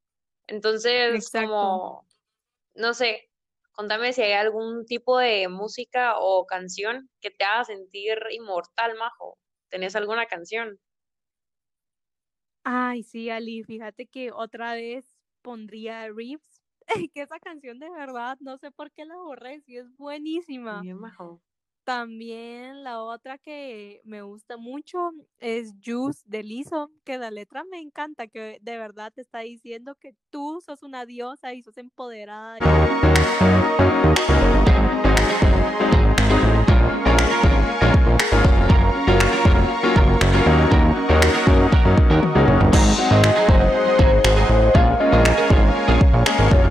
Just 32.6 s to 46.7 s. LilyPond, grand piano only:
\new Staff \with { instrumentName = "Grand piano" } { \time 4/4 \key ees \dorian \tempo 4 = 119 <ges bes des' ees'>8 r16 <ges bes des' ges'>8 r16 <ges bes des' ees'>8 r16 <ges bes des' ees'>8 r8 <ges bes des' ees'>8 r16 | <ges aes c' ees'>8 r16 <ges aes c' ees'>8 r16 <ges aes c' ees'>8 r16 <ges aes c' ees'>8 r8 <ges aes c' ees'>8 r16 | <aes bes des' f'>8 r16 <aes bes des' f'>8 r16 <aes bes des' f'>8 r16 <aes bes des' f'>8 r8 <aes bes des' f'>16 <ges bes des' f'>8~ | <ges bes des' f'>8 r16 <ges bes des' f'>8 r16 <ges bes des' f'>8 r16 <ges bes des' f'>8 r8 <ges bes des' f'>16 <ges bes des' ees'>8~ |
<ges bes des' ees'>8 r16 <ges bes des' ees'>8 r16 <ges bes des' ees'>8 r16 <ges bes des' ees'>8 r8 <ges bes des' ees'>8 r16 | <ges aes c' ees'>16 r16 <ges aes c' ees'>8 r8 <ges aes c' ees'>4~ <ges aes c' ees'>16 r4 r16 | <aes bes des' f'>16 r16 <aes bes des' f'>8 r8 <aes bes des' f'>4 r8 <aes bes des' aes'>8 <ges bes des' f'>8 | }